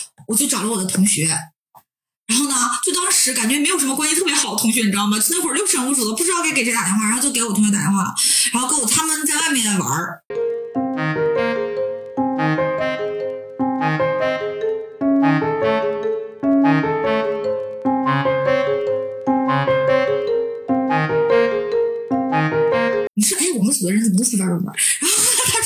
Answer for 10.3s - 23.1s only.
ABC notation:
X:1
M:7/8
L:1/8
Q:1/4=148
K:Abmix
V:1 name="Flute"
z6 z | z3 a z3 | z3 a z3 | z3 ^g z3 |
z3 ^g z3 | z3 c' z3 | z3 c' z3 | z3 a z3 |
z3 a z3 |]
V:2 name="Grand piano"
z2 C z B c z | z2 C z c e z | z2 C z c e z | z2 ^C z =A ^c z |
z2 ^C z =A ^c z | z2 C z c d z | z2 C z c d z | z2 C z B c z |
z2 C z B c z |]
V:3 name="Marimba"
B z f z2 B A | c z a z2 c A | c z a z2 c A | =A z =e z2 A ^G |
=A z =e z2 A ^G | c z a z2 c A | c z a z2 c A | B z f z2 B A |
B z f z2 B A |]
V:4 name="Pipe organ" clef=bass
z3 E, z B, z | z3 E, z C z | z3 E, z C z | z3 E, z =A, z |
z3 E, z =A, z | z3 D, z C z | z3 D, z C z | z3 E, z B, z |
z3 E, z B, z |]